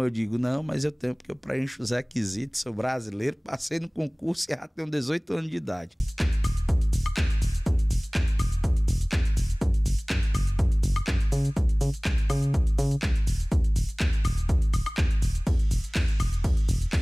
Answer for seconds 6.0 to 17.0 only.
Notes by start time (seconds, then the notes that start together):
6.08 closed hi-hat, shaker
6.19 D#2, kick, clap, closed hi-hat, shaker
6.33 closed hi-hat, shaker
6.44 D#1, open hi-hat, high woodblock, shaker
6.57 closed hi-hat, shaker
6.69 D#2, kick, closed hi-hat, shaker
6.81 closed hi-hat, shaker
6.93 D#1, open hi-hat, shaker
7.06 closed hi-hat, high woodblock, shaker
7.17 D#2, kick, clap, closed hi-hat, shaker
7.30 closed hi-hat, shaker
7.42 D#1, open hi-hat, shaker
7.55 closed hi-hat, shaker
7.66 E2, kick, closed hi-hat, shaker
7.79 closed hi-hat, shaker
7.91 E1, open hi-hat, shaker
8.03 closed hi-hat, shaker
8.15 E2, kick, clap, closed hi-hat, shaker
8.28 closed hi-hat, shaker
8.39 E1, open hi-hat, high woodblock, shaker
8.52 closed hi-hat, shaker
8.64 E2, kick, closed hi-hat, shaker
8.77 closed hi-hat, shaker
8.88 E1, open hi-hat, shaker
9.01 closed hi-hat, shaker
9.12 E2, kick, clap, closed hi-hat, shaker
9.25 closed hi-hat, shaker
9.37 E1, open hi-hat, shaker
9.50 closed hi-hat, shaker
9.61 F#2, kick, closed hi-hat, shaker
9.74 closed hi-hat, shaker
9.86 F#1, open hi-hat, shaker
9.98 closed hi-hat, shaker
10.10 F#2, kick, clap, closed hi-hat, shaker
10.23 closed hi-hat, shaker
10.35 F#1, open hi-hat, high woodblock, shaker
10.47 closed hi-hat, shaker
10.59 F#2, kick, closed hi-hat, shaker
10.72 closed hi-hat, shaker
10.83 F#1, open hi-hat, shaker
10.96 closed hi-hat, high woodblock, shaker
11.07 F#2, kick, clap, closed hi-hat, shaker
11.20 closed hi-hat, shaker
11.32 C#3, open hi-hat, shaker
11.45 closed hi-hat, shaker
11.57 C#2, kick, closed hi-hat, shaker
11.69 closed hi-hat, shaker
11.81 C#3, open hi-hat, shaker
11.94 closed hi-hat, shaker
12.05 C#2, kick, clap, closed hi-hat, shaker
12.18 closed hi-hat, shaker
12.30 C#3, open hi-hat, high woodblock, shaker
12.42 closed hi-hat, shaker
12.54 C#2, kick, closed hi-hat, shaker
12.67 closed hi-hat, shaker
12.78 C#3, open hi-hat, shaker
12.91 closed hi-hat, shaker
13.02 C#2, kick, clap, closed hi-hat, shaker
13.16 closed hi-hat, shaker
13.27 D#1, open hi-hat, shaker
13.40 closed hi-hat, shaker
13.52 D#2, kick, closed hi-hat, shaker
13.64 closed hi-hat, shaker
13.76 D#1, open hi-hat, shaker
13.89 closed hi-hat, shaker
14.00 D#2, kick, clap, closed hi-hat, shaker
14.13 closed hi-hat, shaker
14.25 D#1, open hi-hat, high woodblock, shaker
14.38 closed hi-hat, shaker
14.49 D#2, kick, closed hi-hat, shaker
14.62 closed hi-hat, shaker
14.74 D#1, open hi-hat, high woodblock, shaker
14.86 closed hi-hat, high woodblock, shaker
14.98 D#2, kick, clap, closed hi-hat, shaker
15.11 closed hi-hat, shaker
15.22 D#1, open hi-hat, shaker
15.35 closed hi-hat, shaker
15.47 E2, kick, closed hi-hat, ride, shaker
15.59 closed hi-hat, shaker
15.71 E1, open hi-hat, shaker
15.84 closed hi-hat, shaker
15.95 E2, kick, clap, closed hi-hat, ride, shaker
16.08 closed hi-hat, shaker
16.20 E1, open hi-hat, high woodblock, shaker
16.33 closed hi-hat, shaker
16.44 E2, kick, closed hi-hat, ride, shaker
16.57 closed hi-hat, shaker
16.69 E1, open hi-hat, shaker
16.81 closed hi-hat, shaker
16.93 E2, kick, clap, closed hi-hat, ride, shaker